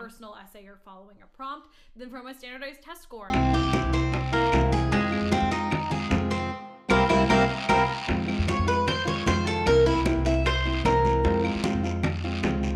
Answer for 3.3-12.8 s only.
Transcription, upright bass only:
\new Staff \with { instrumentName = "Upright bass" } { \clef bass \time 4/4 \key f \minor \tempo 4 = 152 c,8. c,8 c,4.~ c,16 c,4 | f,8. f,8 f,4.~ f,16 f,4 | r4 c,8 c,8 c,8 r8 c,8 r8 | f,8. f,8 f,4.~ f,16 f,4 |
c,8. c,8 c,4.~ c,16 c,4 | f,8. f,8 f,4.~ f,16 des,4 | }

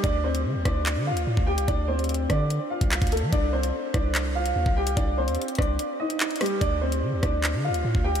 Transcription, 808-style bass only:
\new Staff \with { instrumentName = "808-style bass" } { \clef bass \time 4/4 \key d \phrygian \tempo 4 = 146 d,4 d16 d,16 d,8. d16. d,16. a,16 d,8 c,16 | d,4. d8. r8 c,8 d,8 f16 | c,4 r8 c,4. ees,16 c,8. | c,8. ees,16 r8 c,8 r2 |
d,4 d16 d,16 d,8. d16. d,16. a,16 d,8 c,16 | }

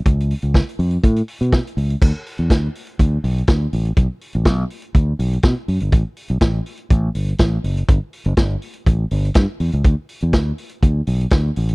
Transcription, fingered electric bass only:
\new Staff \with { instrumentName = "Fingered electric bass" } { \clef bass \time 4/4 \key a \mixolydian \tempo 4 = 122 cis,8. cis,8 r16 eis,8 a,8 r16 b,8 r16 cis,8 | \key g \lydian d,16 r8 e,16 d,8 r8 d,8 b,,8 d,8 a,,8 | b,,16 r8 a,,16 b,,8 r8 d,8 b,,8 b,16 r16 fis,16 g,,16 | a,,16 r8 b,,16 a,,8 r8 a,,8 g,,8 a,,8 fis,,8 |
g,,16 r8 fis,,16 g,,8 r8 a,,8 g,,8 g,16 r16 e,16 cis,16 | d,16 r8 e,16 d,8 r8 d,8 b,,8 d,8 a,,8 | }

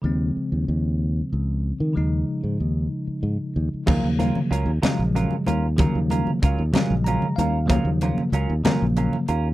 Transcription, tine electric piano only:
<<
  \new Staff \with { instrumentName = "Tine electric piano" } { \time 6/8 \key ees \dorian \tempo 4. = 63 r2. | r2. | r2. | r2 bes''8 f''8 |
r2. | }
  \new Staff \with { instrumentName = "Tine electric piano" } { \clef bass \time 6/8 \key ees \dorian <des f aes c'>2. | <des f aes ees'>2. | <des f ges bes>4 r8 <des f ges aes>4 r8 | <des f ges bes>4 r8 <des f ges aes>4 r8 |
<des f ges bes>4 r8 <des f ges bes>4 r8 | }
>>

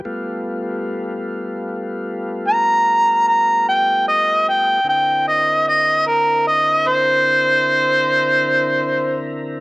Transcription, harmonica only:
\new Staff \with { instrumentName = "Harmonica" } { \time 12/8 \key c \mixolydian \tempo 4. = 50 r2. bes''4 bes''8 g''8 ees''8 g''8 | g''8 ees''8 ees''8 bes'8 ees''8 c''2. r8 | }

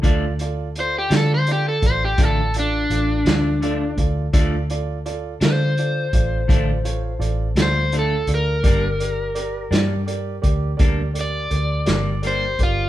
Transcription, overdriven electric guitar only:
\new Staff \with { instrumentName = "Overdriven electric guitar" } { \time 12/8 \key d \minor \tempo 4. = 56 r4 c''16 g'16 a'16 c''16 g'16 a'16 c''16 g'16 a'8 d'2 r8 | r4. c''2. c''8 a'8 bes'8~ | bes'4. r2 d''4. c''8 f'8 | }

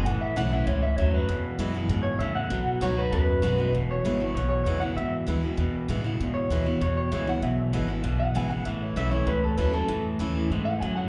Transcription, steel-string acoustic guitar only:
\new Staff \with { instrumentName = "Steel-string acoustic guitar" } { \time 4/4 \key e \major \tempo 4 = 195 << { r4 <e a cis' e'>8 <cis' e'>8 r2 | r4 <e gis b e'>8 <b e'>8 r2 | r4 <fis b dis' fis'>4 r4 <fis b dis' fis'>8 <dis' fis'>8 | r4 <e gis b e'>8 <b e'>8 r4 <e gis b e'>8 <b e'>8 |
r4 <e gis b e'>8 <b e'>8 r4 <e gis b e'>8 <b e'>8 | r4 <e gis b e'>8 <b e'>8 r4 <e gis b e'>8 <b e'>8 | r4 <e gis b e'>8 <b e'>8 r4 <e gis b e'>8 <b e'>8 | r4 <e a cis' e'>8 <cis' e'>8 r4 <e a cis' e'>8 <cis' e'>8 |
r4 <e a cis' e'>4 r2 | } \\ { a,2 gis,4 fis,4 | e,2 gis,4 a,4 | b,2 fis,2 | e,2 b,2 |
e,2 b,2 | e,2 b,2 | e,2 b,2 | a,2 e,2 |
a,2 gis,4 fis,4 | } >> }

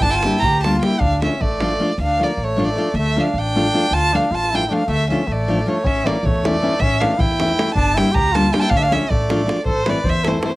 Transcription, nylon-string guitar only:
\new Staff \with { instrumentName = "Nylon-string guitar" } { \time 5/8 \key d \minor \tempo 4 = 156 r8 <g bes d' g'>8 r8 <g bes d' g'>8 <g bes d' g'>8 | r8 <f a d' f'>8 r8 <f a d' f'>8 <f a d' f'>8 | r8 <f a d' f'>8 r8 <f a d' f'>8 <f a d' f'>8 | r8 <f a d' f'>8 r8 <f a d' f'>8 <f a d' f'>8 |
r8 <f a d' f'>8 r8 <f a d' f'>8 <f a d' f'>8 | r8 <f a d' f'>8 r8 <f a d' f'>8 <f a d' f'>8 | r8 <e a cis' e'>8 r8 <e a cis' e'>8 <e a cis' e'>8 | r8 <e a cis' e'>8 r8 <e a cis' e'>8 <e a cis' e'>8 |
r8 <g bes d' g'>8 r8 <g bes d' g'>8 <g bes d' g'>8 | r8 <f a d' f'>8 r8 <f a d' f'>8 <f a d' f'>8 | \key a \minor r8 <e a c' e'>8 r8 <e a c' e'>8 <e a c' e'>8 | }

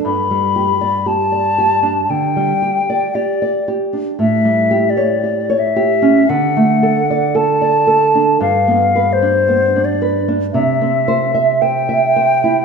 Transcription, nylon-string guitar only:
\new Staff \with { instrumentName = "Nylon-string guitar" } { \time 4/4 \key g \major \tempo 4 = 57 g,16 g16 g'16 d''16 g'16 d''16 g'16 d'16 d16 g16 g'16 d''16 g'16 d''16 g'16 d'16 | a,16 g16 g'16 cis''16 g'16 cis''16 g'16 cis'16 d16 a16 a'16 d''16 a'16 d''16 a'16 d'16 | g,16 b16 b'16 d'16 b16 d'16 b'16 d'16 c16 c'16 c''16 e''16 c''16 e''16 c''16 e'16 | }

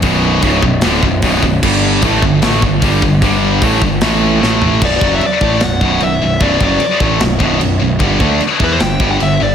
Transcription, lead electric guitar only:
\new Staff \with { instrumentName = "Lead electric guitar" } { \time 4/4 \key b \minor \tempo 4 = 151 r1 | r1 | r1 | d''8. e''16 d''4 fis''4 e''4 |
d''8 d''4 r2 r8 | r4. b'16 c''16 g''8. fis''16 e''8 d''8 | }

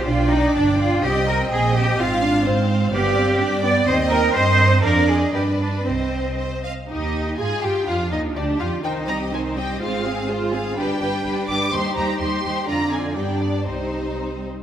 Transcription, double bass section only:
\new Staff \with { instrumentName = "Double bass section" } { \clef bass \time 2/4 \key c \minor \tempo 4 = 124 b,,4 g,,4 | c,4 bes,,4 | aes,,4 aes,4 | g,,4 g,4 |
ees,4 g,4 | f,4 g,4 | c,4. r8 | ees,4 aes,8 g,8 |
f,8 ees,8 d,8 f,8 | c,2 | aes,,2 | g,,8 g,,8 g,,8 g,,8 |
ees,8 ees,8 ees,8 ees,8 | f,4 g,4 | c,4. r8 | }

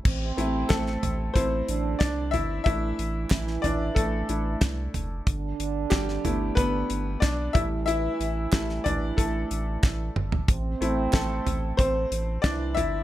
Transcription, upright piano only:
\new Staff \with { instrumentName = "Upright piano" } { \time 4/4 \key a \dorian \tempo 4 = 92 << { r4 <a a'>4 c''4 <d' d''>8 <e' e''>8 | e''4. <d' d''>8 <a a'>4. r8 | r4 <g g'>4 <b b'>4 <d' d''>8 e''8 | <e' e''>4. <d' d''>8 <a a'>4. r8 |
r4 <a a'>4 <c' c''>4 <d' d''>8 <e' e''>8 | } \\ { r8 <a c' e'>8 r4 <a c' e'>8 r4. | <a d' e'>2~ <a d' e'>8 <a d' e'>8 r4 | r4. <a b e'>4. r8 <g a e'>8~ | <g a e'>4 <g a e'>8 r2 r8 |
r8 <a c' e'>4. r2 | } >> }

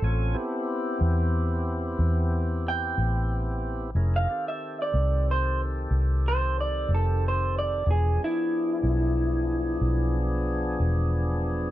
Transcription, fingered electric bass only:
\new Staff \with { instrumentName = "Fingered electric bass" } { \clef bass \time 12/8 \key a \minor \tempo 4. = 61 a,,8 r4 e,4. e,4. a,,4. | f,,8 r4 c,4. c,4. f,,4. | e,,8 r4 b,,4. b,,4. e,,4. | }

